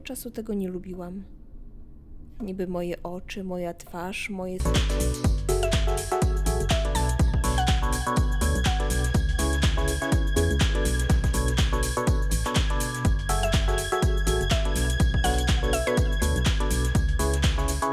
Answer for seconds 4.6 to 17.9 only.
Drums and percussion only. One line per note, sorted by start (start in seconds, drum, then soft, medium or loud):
4.65 snare soft
4.65 closed hi-hat soft
4.65 shaker soft
4.75 kick loud
4.75 clap loud
4.75 closed hi-hat medium
4.75 tambourine medium
4.75 shaker soft
4.89 snare loud
4.89 closed hi-hat soft
4.89 tambourine medium
4.89 shaker soft
4.99 snare medium
4.99 open hi-hat loud
4.99 shaker medium
5.14 closed hi-hat medium
5.14 tambourine medium
5.14 shaker soft
5.24 kick loud
5.24 closed hi-hat medium
5.24 tambourine medium
5.24 shaker soft
5.38 closed hi-hat soft
5.49 snare soft
5.49 open hi-hat loud
5.49 tambourine medium
5.49 shaker medium
5.63 snare soft
5.63 closed hi-hat medium
5.63 shaker soft
5.72 kick loud
5.72 snare loud
5.72 clap loud
5.72 closed hi-hat medium
5.72 tambourine medium
5.72 shaker soft
5.88 snare medium
5.88 shaker soft
5.97 open hi-hat loud
5.97 tambourine medium
5.97 shaker medium
6.12 snare soft
6.12 closed hi-hat soft
6.12 shaker soft
6.22 kick loud
6.22 closed hi-hat medium
6.22 tambourine medium
6.22 shaker soft
6.37 shaker soft
6.46 open hi-hat loud
6.46 tambourine medium
6.46 shaker medium
6.60 closed hi-hat soft
6.60 shaker soft
6.70 kick loud
6.70 snare loud
6.70 clap loud
6.70 closed hi-hat medium
6.70 tambourine medium
6.70 shaker soft
6.85 closed hi-hat soft
6.95 snare medium
6.95 open hi-hat loud
6.95 tambourine medium
6.95 shaker medium
7.09 closed hi-hat medium
7.09 shaker soft
7.19 kick loud
7.19 closed hi-hat medium
7.19 tambourine medium
7.19 shaker soft
7.34 kick medium
7.44 open hi-hat loud
7.44 open hi-hat medium
7.44 shaker medium
7.58 closed hi-hat soft
7.58 shaker soft
7.68 kick loud
7.68 snare loud
7.68 clap loud
7.68 closed hi-hat medium
7.68 tambourine medium
7.68 shaker soft
7.83 shaker soft
7.93 open hi-hat loud
7.93 tambourine medium
7.93 shaker medium
8.07 closed hi-hat soft
8.07 shaker soft
8.16 kick loud
8.16 closed hi-hat medium
8.16 tambourine medium
8.16 shaker soft
8.32 shaker soft
8.41 open hi-hat loud
8.41 tambourine medium
8.41 shaker medium
8.55 closed hi-hat soft
8.55 shaker soft
8.65 kick loud
8.65 snare loud
8.65 clap loud
8.65 closed hi-hat medium
8.65 tambourine medium
8.65 shaker soft
8.80 snare soft
8.80 closed hi-hat soft
8.90 snare soft
8.90 open hi-hat loud
8.90 tambourine medium
8.90 shaker medium
9.04 snare soft
9.04 closed hi-hat medium
9.04 shaker soft
9.14 kick loud
9.14 closed hi-hat medium
9.14 tambourine medium
9.14 shaker soft
9.29 closed hi-hat soft
9.38 snare soft
9.38 open hi-hat loud
9.38 tambourine medium
9.38 shaker medium
9.53 snare soft
9.53 closed hi-hat soft
9.53 shaker soft
9.63 kick loud
9.63 snare loud
9.63 clap loud
9.63 closed hi-hat medium
9.63 tambourine medium
9.63 shaker soft
9.77 snare medium
9.77 shaker soft
9.88 open hi-hat loud
9.88 tambourine medium
9.88 shaker medium
10.02 snare soft
10.02 closed hi-hat soft
10.02 shaker soft
10.12 kick loud
10.12 closed hi-hat medium
10.12 tambourine medium
10.12 shaker soft
10.27 shaker soft
10.36 open hi-hat loud
10.36 tambourine medium
10.36 shaker medium
10.51 closed hi-hat soft
10.51 shaker soft
10.60 kick loud
10.60 snare loud
10.60 clap loud
10.60 closed hi-hat medium
10.60 tambourine medium
10.60 shaker soft
10.75 closed hi-hat soft
10.84 snare soft
10.84 open hi-hat loud
10.84 tambourine medium
10.84 shaker medium
10.99 snare soft
10.99 closed hi-hat medium
10.99 shaker soft
11.09 kick loud
11.09 snare medium
11.09 closed hi-hat medium
11.09 tambourine medium
11.09 shaker soft
11.24 kick medium
11.24 snare soft
11.24 closed hi-hat soft
11.24 shaker soft
11.33 open hi-hat loud
11.33 tambourine medium
11.33 shaker medium
11.48 snare soft
11.48 closed hi-hat soft
11.48 shaker soft
11.58 kick loud
11.58 snare loud
11.58 clap loud
11.58 closed hi-hat medium
11.58 tambourine medium
11.58 shaker soft
11.73 shaker soft
11.83 open hi-hat loud
11.83 tambourine medium
11.83 shaker medium
11.97 closed hi-hat soft
11.97 shaker soft
12.07 kick loud
12.07 closed hi-hat medium
12.07 tambourine medium
12.07 shaker soft
12.22 shaker soft
12.31 open hi-hat loud
12.31 tambourine medium
12.31 shaker medium
12.45 clap soft
12.45 closed hi-hat soft
12.45 shaker soft
12.55 kick loud
12.55 snare loud
12.55 clap loud
12.55 closed hi-hat medium
12.55 tambourine medium
12.55 shaker soft
12.70 snare soft
12.70 closed hi-hat soft
12.80 snare soft
12.80 open hi-hat loud
12.80 tambourine medium
12.80 shaker medium
12.95 snare soft
12.95 closed hi-hat soft
12.95 shaker soft
13.05 kick loud
13.05 closed hi-hat medium
13.05 tambourine medium
13.05 shaker soft
13.19 closed hi-hat soft
13.29 snare soft
13.29 open hi-hat loud
13.29 tambourine medium
13.29 shaker medium
13.43 snare soft
13.43 closed hi-hat soft
13.43 shaker soft
13.53 kick loud
13.53 snare loud
13.53 clap loud
13.53 closed hi-hat medium
13.53 tambourine medium
13.53 shaker soft
13.68 snare medium
13.68 shaker soft
13.78 open hi-hat loud
13.78 tambourine medium
13.78 shaker medium
13.92 snare soft
13.92 closed hi-hat soft
13.92 shaker soft
14.02 kick loud
14.02 closed hi-hat medium
14.02 tambourine medium
14.02 shaker soft
14.17 shaker soft
14.27 open hi-hat loud
14.27 tambourine medium
14.27 shaker medium
14.41 closed hi-hat soft
14.41 shaker soft
14.51 kick loud
14.51 snare loud
14.51 clap loud
14.51 closed hi-hat medium
14.51 tambourine medium
14.51 shaker soft
14.65 closed hi-hat soft
14.76 snare medium
14.76 open hi-hat loud
14.76 tambourine medium
14.76 shaker medium
14.90 closed hi-hat soft
14.90 shaker soft
15.00 kick loud
15.00 closed hi-hat medium
15.00 tambourine medium
15.00 shaker soft
15.14 kick medium
15.24 open hi-hat medium
15.24 open hi-hat loud
15.24 shaker medium
15.38 closed hi-hat soft
15.38 closed hi-hat medium
15.38 shaker soft
15.48 kick loud
15.48 snare loud
15.48 clap loud
15.48 closed hi-hat medium
15.48 tambourine medium
15.48 shaker soft
15.64 shaker soft
15.73 open hi-hat loud
15.73 tambourine medium
15.73 shaker medium
15.87 closed hi-hat soft
15.87 shaker soft
15.97 kick loud
15.97 closed hi-hat medium
15.97 tambourine loud
15.97 shaker soft
16.12 shaker soft
16.22 open hi-hat loud
16.22 tambourine medium
16.22 shaker medium
16.36 closed hi-hat soft
16.36 shaker soft
16.46 kick loud
16.46 snare loud
16.46 clap loud
16.46 closed hi-hat medium
16.46 tambourine medium
16.46 shaker soft
16.60 snare soft
16.60 closed hi-hat soft
16.70 snare soft
16.70 open hi-hat loud
16.70 tambourine medium
16.70 shaker medium
16.85 snare soft
16.85 closed hi-hat medium
16.85 shaker soft
16.95 kick loud
16.95 closed hi-hat medium
16.95 tambourine medium
16.95 shaker soft
17.08 closed hi-hat soft
17.19 snare soft
17.19 open hi-hat loud
17.19 tambourine medium
17.19 shaker medium
17.33 snare soft
17.33 closed hi-hat medium
17.33 shaker soft
17.43 kick loud
17.43 snare loud
17.43 clap loud
17.43 closed hi-hat medium
17.43 tambourine medium
17.43 shaker soft
17.58 snare medium
17.58 shaker soft
17.68 open hi-hat loud
17.68 tambourine medium
17.68 shaker medium
17.82 closed hi-hat soft
17.82 shaker soft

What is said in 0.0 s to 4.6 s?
czasu tego nie lubiłam. Niby moje oczy, moja twarz, moje